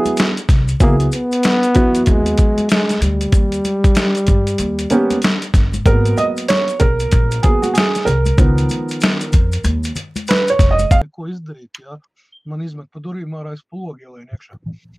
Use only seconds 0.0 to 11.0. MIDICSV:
0, 0, Header, 1, 5, 480
1, 0, Start_track
1, 0, Key_signature, 5, "minor"
1, 0, Tempo, 631579
1, 611, Time_signature, 4, 2, 24, 8
1, 8372, End_track
2, 0, Start_track
2, 0, Title_t, "Upright piano"
2, 0, Program_c, 0, 0
2, 0, Note_on_c, 0, 54, 66
2, 0, Note_on_c, 0, 59, 65
2, 0, Note_on_c, 0, 64, 64
2, 0, Note_on_c, 0, 68, 83
2, 187, Note_off_c, 0, 54, 0
2, 189, Note_off_c, 0, 59, 0
2, 191, Note_off_c, 0, 64, 0
2, 191, Note_off_c, 0, 68, 0
2, 608, Note_on_c, 0, 54, 66
2, 610, Note_on_c, 0, 59, 61
2, 614, Note_on_c, 0, 64, 63
2, 618, Note_on_c, 0, 68, 73
2, 795, Note_off_c, 0, 54, 0
2, 795, Note_off_c, 0, 59, 0
2, 798, Note_off_c, 0, 64, 0
2, 800, Note_off_c, 0, 68, 0
2, 1327, Note_on_c, 0, 54, 75
2, 1329, Note_on_c, 0, 59, 65
2, 1332, Note_on_c, 0, 64, 64
2, 1337, Note_on_c, 0, 66, 81
2, 2012, Note_off_c, 0, 54, 0
2, 2014, Note_off_c, 0, 59, 0
2, 2015, Note_off_c, 0, 64, 0
2, 2017, Note_off_c, 0, 66, 0
2, 3728, Note_on_c, 0, 58, 77
2, 3733, Note_on_c, 0, 59, 73
2, 3734, Note_on_c, 0, 61, 71
2, 3739, Note_on_c, 0, 67, 86
2, 3915, Note_off_c, 0, 58, 0
2, 3917, Note_off_c, 0, 59, 0
2, 3917, Note_off_c, 0, 61, 0
2, 3920, Note_off_c, 0, 67, 0
2, 4450, Note_on_c, 0, 54, 49
2, 4454, Note_on_c, 0, 58, 46
2, 4455, Note_on_c, 0, 70, 90
2, 4460, Note_on_c, 0, 59, 58
2, 4676, Note_off_c, 0, 70, 0
2, 4693, Note_on_c, 0, 75, 93
2, 4747, Note_off_c, 0, 75, 0
2, 4929, Note_on_c, 0, 73, 91
2, 5153, Note_off_c, 0, 73, 0
2, 5166, Note_on_c, 0, 70, 88
2, 5640, Note_off_c, 0, 54, 0
2, 5641, Note_off_c, 0, 58, 0
2, 5644, Note_off_c, 0, 59, 0
2, 5645, Note_on_c, 0, 68, 82
2, 5651, Note_on_c, 0, 54, 45
2, 5653, Note_on_c, 0, 58, 39
2, 5656, Note_on_c, 0, 59, 50
2, 5663, Note_off_c, 0, 70, 0
2, 5792, Note_on_c, 0, 66, 75
2, 5801, Note_off_c, 0, 68, 0
2, 5867, Note_off_c, 0, 54, 0
2, 5868, Note_off_c, 0, 58, 0
2, 5869, Note_off_c, 0, 59, 0
2, 5879, Note_on_c, 0, 68, 81
2, 5890, Note_off_c, 0, 66, 0
2, 6108, Note_off_c, 0, 68, 0
2, 6119, Note_on_c, 0, 70, 80
2, 6365, Note_on_c, 0, 51, 53
2, 6369, Note_on_c, 0, 53, 50
2, 6374, Note_on_c, 0, 59, 60
2, 7058, Note_off_c, 0, 51, 0
2, 7060, Note_off_c, 0, 53, 0
2, 7062, Note_off_c, 0, 59, 0
2, 7295, Note_off_c, 0, 70, 0
2, 7819, Note_on_c, 0, 71, 79
2, 7964, Note_off_c, 0, 71, 0
2, 7979, Note_on_c, 0, 73, 85
2, 8138, Note_on_c, 0, 75, 85
2, 8140, Note_off_c, 0, 73, 0
2, 8295, Note_on_c, 0, 77, 96
2, 8299, Note_off_c, 0, 75, 0
2, 8372, Note_off_c, 0, 77, 0
2, 8372, End_track
3, 0, Start_track
3, 0, Title_t, "Trombone"
3, 0, Program_c, 1, 57
3, 631, Note_on_c, 1, 58, 96
3, 735, Note_off_c, 1, 58, 0
3, 870, Note_on_c, 1, 59, 117
3, 1587, Note_on_c, 1, 56, 95
3, 1598, Note_off_c, 1, 59, 0
3, 2059, Note_off_c, 1, 56, 0
3, 2067, Note_on_c, 1, 56, 87
3, 2283, Note_off_c, 1, 56, 0
3, 2303, Note_on_c, 1, 55, 93
3, 4186, Note_off_c, 1, 55, 0
3, 8372, End_track
4, 0, Start_track
4, 0, Title_t, "Upright bass"
4, 0, Program_c, 2, 32
4, 372, Note_on_c, 2, 36, 96
4, 562, Note_off_c, 2, 36, 0
4, 611, Note_on_c, 2, 37, 97
4, 801, Note_off_c, 2, 37, 0
4, 1336, Note_on_c, 2, 40, 87
4, 1524, Note_off_c, 2, 40, 0
4, 1575, Note_on_c, 2, 39, 93
4, 1764, Note_off_c, 2, 39, 0
4, 2287, Note_on_c, 2, 38, 83
4, 2478, Note_off_c, 2, 38, 0
4, 2527, Note_on_c, 2, 39, 93
4, 2718, Note_off_c, 2, 39, 0
4, 3252, Note_on_c, 2, 43, 79
4, 3442, Note_off_c, 2, 43, 0
4, 3487, Note_on_c, 2, 39, 86
4, 3679, Note_off_c, 2, 39, 0
4, 4209, Note_on_c, 2, 31, 79
4, 4400, Note_off_c, 2, 31, 0
4, 4451, Note_on_c, 2, 32, 93
4, 4641, Note_off_c, 2, 32, 0
4, 5174, Note_on_c, 2, 35, 92
4, 5363, Note_off_c, 2, 35, 0
4, 5415, Note_on_c, 2, 34, 97
4, 5604, Note_off_c, 2, 34, 0
4, 6129, Note_on_c, 2, 36, 90
4, 6320, Note_off_c, 2, 36, 0
4, 6372, Note_on_c, 2, 37, 90
4, 6562, Note_off_c, 2, 37, 0
4, 7097, Note_on_c, 2, 41, 82
4, 7285, Note_off_c, 2, 41, 0
4, 7328, Note_on_c, 2, 39, 98
4, 7519, Note_off_c, 2, 39, 0
4, 8049, Note_on_c, 2, 29, 88
4, 8240, Note_off_c, 2, 29, 0
4, 8290, Note_on_c, 2, 30, 89
4, 8372, Note_off_c, 2, 30, 0
4, 8372, End_track
5, 0, Start_track
5, 0, Title_t, "Drums"
5, 43, Note_on_c, 9, 63, 66
5, 43, Note_on_c, 9, 82, 50
5, 44, Note_on_c, 9, 42, 45
5, 119, Note_off_c, 9, 63, 0
5, 119, Note_off_c, 9, 82, 0
5, 120, Note_off_c, 9, 42, 0
5, 129, Note_on_c, 9, 82, 57
5, 131, Note_on_c, 9, 42, 66
5, 150, Note_on_c, 9, 38, 100
5, 205, Note_off_c, 9, 82, 0
5, 207, Note_off_c, 9, 42, 0
5, 226, Note_off_c, 9, 38, 0
5, 284, Note_on_c, 9, 42, 52
5, 285, Note_on_c, 9, 82, 42
5, 360, Note_off_c, 9, 42, 0
5, 361, Note_off_c, 9, 82, 0
5, 371, Note_on_c, 9, 36, 90
5, 372, Note_on_c, 9, 64, 52
5, 372, Note_on_c, 9, 82, 40
5, 379, Note_on_c, 9, 42, 72
5, 384, Note_on_c, 9, 38, 33
5, 447, Note_off_c, 9, 36, 0
5, 448, Note_off_c, 9, 64, 0
5, 448, Note_off_c, 9, 82, 0
5, 455, Note_off_c, 9, 42, 0
5, 460, Note_off_c, 9, 38, 0
5, 518, Note_on_c, 9, 82, 46
5, 523, Note_on_c, 9, 42, 39
5, 594, Note_off_c, 9, 82, 0
5, 599, Note_off_c, 9, 42, 0
5, 609, Note_on_c, 9, 82, 64
5, 611, Note_on_c, 9, 36, 122
5, 612, Note_on_c, 9, 42, 77
5, 685, Note_off_c, 9, 82, 0
5, 687, Note_off_c, 9, 36, 0
5, 688, Note_off_c, 9, 42, 0
5, 760, Note_on_c, 9, 42, 43
5, 761, Note_on_c, 9, 82, 42
5, 836, Note_off_c, 9, 42, 0
5, 837, Note_off_c, 9, 82, 0
5, 850, Note_on_c, 9, 82, 43
5, 859, Note_on_c, 9, 42, 66
5, 926, Note_off_c, 9, 82, 0
5, 935, Note_off_c, 9, 42, 0
5, 1001, Note_on_c, 9, 82, 41
5, 1009, Note_on_c, 9, 42, 58
5, 1077, Note_off_c, 9, 82, 0
5, 1085, Note_off_c, 9, 42, 0
5, 1089, Note_on_c, 9, 42, 93
5, 1090, Note_on_c, 9, 82, 53
5, 1102, Note_on_c, 9, 38, 114
5, 1165, Note_off_c, 9, 42, 0
5, 1166, Note_off_c, 9, 82, 0
5, 1178, Note_off_c, 9, 38, 0
5, 1239, Note_on_c, 9, 42, 51
5, 1242, Note_on_c, 9, 82, 44
5, 1315, Note_off_c, 9, 42, 0
5, 1318, Note_off_c, 9, 82, 0
5, 1327, Note_on_c, 9, 42, 79
5, 1330, Note_on_c, 9, 64, 50
5, 1330, Note_on_c, 9, 82, 38
5, 1336, Note_on_c, 9, 36, 86
5, 1403, Note_off_c, 9, 42, 0
5, 1406, Note_off_c, 9, 64, 0
5, 1406, Note_off_c, 9, 82, 0
5, 1412, Note_off_c, 9, 36, 0
5, 1479, Note_on_c, 9, 42, 51
5, 1484, Note_on_c, 9, 82, 48
5, 1555, Note_off_c, 9, 42, 0
5, 1560, Note_off_c, 9, 82, 0
5, 1566, Note_on_c, 9, 42, 81
5, 1573, Note_on_c, 9, 82, 62
5, 1574, Note_on_c, 9, 36, 90
5, 1642, Note_off_c, 9, 42, 0
5, 1649, Note_off_c, 9, 82, 0
5, 1650, Note_off_c, 9, 36, 0
5, 1717, Note_on_c, 9, 42, 53
5, 1718, Note_on_c, 9, 82, 44
5, 1793, Note_off_c, 9, 42, 0
5, 1794, Note_off_c, 9, 82, 0
5, 1805, Note_on_c, 9, 42, 70
5, 1814, Note_on_c, 9, 36, 85
5, 1815, Note_on_c, 9, 64, 57
5, 1815, Note_on_c, 9, 82, 42
5, 1881, Note_off_c, 9, 42, 0
5, 1890, Note_off_c, 9, 36, 0
5, 1891, Note_off_c, 9, 64, 0
5, 1891, Note_off_c, 9, 82, 0
5, 1959, Note_on_c, 9, 42, 46
5, 1961, Note_on_c, 9, 63, 66
5, 1961, Note_on_c, 9, 82, 45
5, 2035, Note_off_c, 9, 42, 0
5, 2037, Note_off_c, 9, 63, 0
5, 2037, Note_off_c, 9, 82, 0
5, 2044, Note_on_c, 9, 42, 68
5, 2051, Note_on_c, 9, 82, 59
5, 2064, Note_on_c, 9, 38, 99
5, 2120, Note_off_c, 9, 42, 0
5, 2127, Note_off_c, 9, 82, 0
5, 2140, Note_off_c, 9, 38, 0
5, 2199, Note_on_c, 9, 42, 53
5, 2206, Note_on_c, 9, 38, 34
5, 2207, Note_on_c, 9, 82, 44
5, 2275, Note_off_c, 9, 42, 0
5, 2282, Note_off_c, 9, 38, 0
5, 2283, Note_off_c, 9, 82, 0
5, 2294, Note_on_c, 9, 42, 75
5, 2294, Note_on_c, 9, 64, 56
5, 2294, Note_on_c, 9, 82, 38
5, 2370, Note_off_c, 9, 42, 0
5, 2370, Note_off_c, 9, 64, 0
5, 2370, Note_off_c, 9, 82, 0
5, 2439, Note_on_c, 9, 42, 43
5, 2441, Note_on_c, 9, 82, 49
5, 2515, Note_off_c, 9, 42, 0
5, 2517, Note_off_c, 9, 82, 0
5, 2526, Note_on_c, 9, 42, 80
5, 2528, Note_on_c, 9, 36, 118
5, 2534, Note_on_c, 9, 82, 64
5, 2602, Note_off_c, 9, 42, 0
5, 2604, Note_off_c, 9, 36, 0
5, 2610, Note_off_c, 9, 82, 0
5, 2675, Note_on_c, 9, 42, 47
5, 2688, Note_on_c, 9, 82, 40
5, 2751, Note_off_c, 9, 42, 0
5, 2764, Note_off_c, 9, 82, 0
5, 2772, Note_on_c, 9, 63, 46
5, 2772, Note_on_c, 9, 82, 48
5, 2773, Note_on_c, 9, 42, 63
5, 2848, Note_off_c, 9, 63, 0
5, 2848, Note_off_c, 9, 82, 0
5, 2849, Note_off_c, 9, 42, 0
5, 2920, Note_on_c, 9, 36, 95
5, 2921, Note_on_c, 9, 82, 38
5, 2924, Note_on_c, 9, 42, 53
5, 2996, Note_off_c, 9, 36, 0
5, 2997, Note_off_c, 9, 82, 0
5, 3000, Note_off_c, 9, 42, 0
5, 3002, Note_on_c, 9, 42, 85
5, 3012, Note_on_c, 9, 82, 48
5, 3015, Note_on_c, 9, 38, 116
5, 3078, Note_off_c, 9, 42, 0
5, 3088, Note_off_c, 9, 82, 0
5, 3091, Note_off_c, 9, 38, 0
5, 3153, Note_on_c, 9, 42, 50
5, 3168, Note_on_c, 9, 82, 42
5, 3229, Note_off_c, 9, 42, 0
5, 3242, Note_on_c, 9, 42, 80
5, 3244, Note_off_c, 9, 82, 0
5, 3252, Note_on_c, 9, 63, 57
5, 3252, Note_on_c, 9, 64, 55
5, 3252, Note_on_c, 9, 82, 39
5, 3253, Note_on_c, 9, 36, 88
5, 3318, Note_off_c, 9, 42, 0
5, 3328, Note_off_c, 9, 63, 0
5, 3328, Note_off_c, 9, 64, 0
5, 3328, Note_off_c, 9, 82, 0
5, 3329, Note_off_c, 9, 36, 0
5, 3396, Note_on_c, 9, 42, 50
5, 3401, Note_on_c, 9, 82, 48
5, 3472, Note_off_c, 9, 42, 0
5, 3477, Note_off_c, 9, 82, 0
5, 3483, Note_on_c, 9, 42, 82
5, 3492, Note_on_c, 9, 82, 56
5, 3559, Note_off_c, 9, 42, 0
5, 3568, Note_off_c, 9, 82, 0
5, 3638, Note_on_c, 9, 42, 52
5, 3640, Note_on_c, 9, 82, 46
5, 3714, Note_off_c, 9, 42, 0
5, 3716, Note_off_c, 9, 82, 0
5, 3725, Note_on_c, 9, 42, 66
5, 3733, Note_on_c, 9, 64, 55
5, 3733, Note_on_c, 9, 82, 41
5, 3801, Note_off_c, 9, 42, 0
5, 3809, Note_off_c, 9, 64, 0
5, 3809, Note_off_c, 9, 82, 0
5, 3880, Note_on_c, 9, 42, 50
5, 3881, Note_on_c, 9, 63, 64
5, 3881, Note_on_c, 9, 82, 47
5, 3956, Note_off_c, 9, 42, 0
5, 3957, Note_off_c, 9, 63, 0
5, 3957, Note_off_c, 9, 82, 0
5, 3966, Note_on_c, 9, 42, 66
5, 3973, Note_on_c, 9, 82, 59
5, 3986, Note_on_c, 9, 38, 105
5, 4042, Note_off_c, 9, 42, 0
5, 4049, Note_off_c, 9, 82, 0
5, 4062, Note_off_c, 9, 38, 0
5, 4120, Note_on_c, 9, 42, 54
5, 4125, Note_on_c, 9, 82, 43
5, 4196, Note_off_c, 9, 42, 0
5, 4201, Note_off_c, 9, 82, 0
5, 4209, Note_on_c, 9, 36, 88
5, 4211, Note_on_c, 9, 64, 53
5, 4211, Note_on_c, 9, 82, 38
5, 4215, Note_on_c, 9, 42, 67
5, 4221, Note_on_c, 9, 38, 34
5, 4285, Note_off_c, 9, 36, 0
5, 4287, Note_off_c, 9, 64, 0
5, 4287, Note_off_c, 9, 82, 0
5, 4291, Note_off_c, 9, 42, 0
5, 4297, Note_off_c, 9, 38, 0
5, 4359, Note_on_c, 9, 63, 65
5, 4359, Note_on_c, 9, 82, 48
5, 4362, Note_on_c, 9, 42, 41
5, 4435, Note_off_c, 9, 63, 0
5, 4435, Note_off_c, 9, 82, 0
5, 4438, Note_off_c, 9, 42, 0
5, 4450, Note_on_c, 9, 36, 110
5, 4453, Note_on_c, 9, 42, 83
5, 4454, Note_on_c, 9, 82, 60
5, 4526, Note_off_c, 9, 36, 0
5, 4529, Note_off_c, 9, 42, 0
5, 4530, Note_off_c, 9, 82, 0
5, 4601, Note_on_c, 9, 42, 43
5, 4605, Note_on_c, 9, 82, 42
5, 4677, Note_off_c, 9, 42, 0
5, 4681, Note_off_c, 9, 82, 0
5, 4689, Note_on_c, 9, 63, 42
5, 4689, Note_on_c, 9, 82, 45
5, 4698, Note_on_c, 9, 42, 61
5, 4765, Note_off_c, 9, 63, 0
5, 4765, Note_off_c, 9, 82, 0
5, 4774, Note_off_c, 9, 42, 0
5, 4840, Note_on_c, 9, 82, 39
5, 4848, Note_on_c, 9, 42, 58
5, 4916, Note_off_c, 9, 82, 0
5, 4924, Note_off_c, 9, 42, 0
5, 4928, Note_on_c, 9, 42, 87
5, 4931, Note_on_c, 9, 82, 52
5, 4941, Note_on_c, 9, 38, 110
5, 5004, Note_off_c, 9, 42, 0
5, 5007, Note_off_c, 9, 82, 0
5, 5017, Note_off_c, 9, 38, 0
5, 5075, Note_on_c, 9, 42, 50
5, 5087, Note_on_c, 9, 82, 43
5, 5151, Note_off_c, 9, 42, 0
5, 5163, Note_off_c, 9, 82, 0
5, 5166, Note_on_c, 9, 42, 78
5, 5169, Note_on_c, 9, 64, 51
5, 5169, Note_on_c, 9, 82, 39
5, 5175, Note_on_c, 9, 36, 80
5, 5242, Note_off_c, 9, 42, 0
5, 5245, Note_off_c, 9, 64, 0
5, 5245, Note_off_c, 9, 82, 0
5, 5251, Note_off_c, 9, 36, 0
5, 5317, Note_on_c, 9, 82, 45
5, 5320, Note_on_c, 9, 42, 52
5, 5393, Note_off_c, 9, 82, 0
5, 5396, Note_off_c, 9, 42, 0
5, 5408, Note_on_c, 9, 42, 86
5, 5409, Note_on_c, 9, 63, 43
5, 5409, Note_on_c, 9, 82, 57
5, 5416, Note_on_c, 9, 36, 88
5, 5484, Note_off_c, 9, 42, 0
5, 5485, Note_off_c, 9, 63, 0
5, 5485, Note_off_c, 9, 82, 0
5, 5492, Note_off_c, 9, 36, 0
5, 5558, Note_on_c, 9, 82, 43
5, 5562, Note_on_c, 9, 42, 52
5, 5634, Note_off_c, 9, 82, 0
5, 5638, Note_off_c, 9, 42, 0
5, 5648, Note_on_c, 9, 42, 61
5, 5650, Note_on_c, 9, 64, 60
5, 5650, Note_on_c, 9, 82, 37
5, 5655, Note_on_c, 9, 36, 87
5, 5724, Note_off_c, 9, 42, 0
5, 5726, Note_off_c, 9, 64, 0
5, 5726, Note_off_c, 9, 82, 0
5, 5731, Note_off_c, 9, 36, 0
5, 5799, Note_on_c, 9, 63, 64
5, 5799, Note_on_c, 9, 82, 49
5, 5802, Note_on_c, 9, 42, 47
5, 5875, Note_off_c, 9, 63, 0
5, 5875, Note_off_c, 9, 82, 0
5, 5878, Note_off_c, 9, 42, 0
5, 5889, Note_on_c, 9, 82, 57
5, 5890, Note_on_c, 9, 42, 67
5, 5910, Note_on_c, 9, 38, 102
5, 5965, Note_off_c, 9, 82, 0
5, 5966, Note_off_c, 9, 42, 0
5, 5986, Note_off_c, 9, 38, 0
5, 6043, Note_on_c, 9, 42, 53
5, 6044, Note_on_c, 9, 82, 46
5, 6050, Note_on_c, 9, 38, 32
5, 6119, Note_off_c, 9, 42, 0
5, 6120, Note_off_c, 9, 82, 0
5, 6126, Note_off_c, 9, 38, 0
5, 6131, Note_on_c, 9, 64, 54
5, 6131, Note_on_c, 9, 82, 38
5, 6138, Note_on_c, 9, 42, 77
5, 6207, Note_off_c, 9, 64, 0
5, 6207, Note_off_c, 9, 82, 0
5, 6214, Note_off_c, 9, 42, 0
5, 6275, Note_on_c, 9, 63, 68
5, 6275, Note_on_c, 9, 82, 48
5, 6281, Note_on_c, 9, 42, 43
5, 6351, Note_off_c, 9, 63, 0
5, 6351, Note_off_c, 9, 82, 0
5, 6357, Note_off_c, 9, 42, 0
5, 6369, Note_on_c, 9, 82, 64
5, 6370, Note_on_c, 9, 36, 114
5, 6371, Note_on_c, 9, 42, 80
5, 6445, Note_off_c, 9, 82, 0
5, 6446, Note_off_c, 9, 36, 0
5, 6447, Note_off_c, 9, 42, 0
5, 6520, Note_on_c, 9, 82, 40
5, 6522, Note_on_c, 9, 42, 48
5, 6596, Note_off_c, 9, 82, 0
5, 6598, Note_off_c, 9, 42, 0
5, 6606, Note_on_c, 9, 63, 44
5, 6606, Note_on_c, 9, 82, 43
5, 6621, Note_on_c, 9, 42, 65
5, 6682, Note_off_c, 9, 63, 0
5, 6682, Note_off_c, 9, 82, 0
5, 6697, Note_off_c, 9, 42, 0
5, 6754, Note_on_c, 9, 82, 38
5, 6774, Note_on_c, 9, 42, 54
5, 6830, Note_off_c, 9, 82, 0
5, 6845, Note_on_c, 9, 82, 49
5, 6850, Note_off_c, 9, 42, 0
5, 6854, Note_on_c, 9, 42, 92
5, 6867, Note_on_c, 9, 38, 106
5, 6921, Note_off_c, 9, 82, 0
5, 6930, Note_off_c, 9, 42, 0
5, 6943, Note_off_c, 9, 38, 0
5, 6997, Note_on_c, 9, 82, 44
5, 7000, Note_on_c, 9, 42, 54
5, 7073, Note_off_c, 9, 82, 0
5, 7076, Note_off_c, 9, 42, 0
5, 7087, Note_on_c, 9, 64, 58
5, 7087, Note_on_c, 9, 82, 41
5, 7091, Note_on_c, 9, 42, 82
5, 7097, Note_on_c, 9, 36, 82
5, 7163, Note_off_c, 9, 64, 0
5, 7163, Note_off_c, 9, 82, 0
5, 7167, Note_off_c, 9, 42, 0
5, 7173, Note_off_c, 9, 36, 0
5, 7234, Note_on_c, 9, 82, 47
5, 7244, Note_on_c, 9, 42, 52
5, 7310, Note_off_c, 9, 82, 0
5, 7320, Note_off_c, 9, 42, 0
5, 7325, Note_on_c, 9, 63, 41
5, 7325, Note_on_c, 9, 82, 59
5, 7331, Note_on_c, 9, 42, 80
5, 7401, Note_off_c, 9, 63, 0
5, 7401, Note_off_c, 9, 82, 0
5, 7407, Note_off_c, 9, 42, 0
5, 7474, Note_on_c, 9, 82, 43
5, 7486, Note_on_c, 9, 42, 53
5, 7550, Note_off_c, 9, 82, 0
5, 7562, Note_off_c, 9, 42, 0
5, 7566, Note_on_c, 9, 64, 59
5, 7566, Note_on_c, 9, 82, 42
5, 7573, Note_on_c, 9, 42, 62
5, 7642, Note_off_c, 9, 64, 0
5, 7642, Note_off_c, 9, 82, 0
5, 7649, Note_off_c, 9, 42, 0
5, 7720, Note_on_c, 9, 63, 63
5, 7720, Note_on_c, 9, 82, 47
5, 7725, Note_on_c, 9, 42, 47
5, 7796, Note_off_c, 9, 63, 0
5, 7796, Note_off_c, 9, 82, 0
5, 7801, Note_off_c, 9, 42, 0
5, 7807, Note_on_c, 9, 82, 59
5, 7814, Note_on_c, 9, 42, 67
5, 7833, Note_on_c, 9, 38, 102
5, 7883, Note_off_c, 9, 82, 0
5, 7890, Note_off_c, 9, 42, 0
5, 7909, Note_off_c, 9, 38, 0
5, 7961, Note_on_c, 9, 82, 47
5, 7967, Note_on_c, 9, 42, 54
5, 8037, Note_off_c, 9, 82, 0
5, 8043, Note_off_c, 9, 42, 0
5, 8051, Note_on_c, 9, 36, 90
5, 8053, Note_on_c, 9, 64, 49
5, 8053, Note_on_c, 9, 82, 38
5, 8059, Note_on_c, 9, 42, 74
5, 8065, Note_on_c, 9, 38, 36
5, 8127, Note_off_c, 9, 36, 0
5, 8129, Note_off_c, 9, 64, 0
5, 8129, Note_off_c, 9, 82, 0
5, 8135, Note_off_c, 9, 42, 0
5, 8141, Note_off_c, 9, 38, 0
5, 8200, Note_on_c, 9, 63, 66
5, 8200, Note_on_c, 9, 82, 51
5, 8205, Note_on_c, 9, 42, 41
5, 8276, Note_off_c, 9, 63, 0
5, 8276, Note_off_c, 9, 82, 0
5, 8281, Note_off_c, 9, 42, 0
5, 8291, Note_on_c, 9, 36, 117
5, 8292, Note_on_c, 9, 82, 62
5, 8294, Note_on_c, 9, 42, 84
5, 8367, Note_off_c, 9, 36, 0
5, 8368, Note_off_c, 9, 82, 0
5, 8370, Note_off_c, 9, 42, 0
5, 8372, End_track
0, 0, End_of_file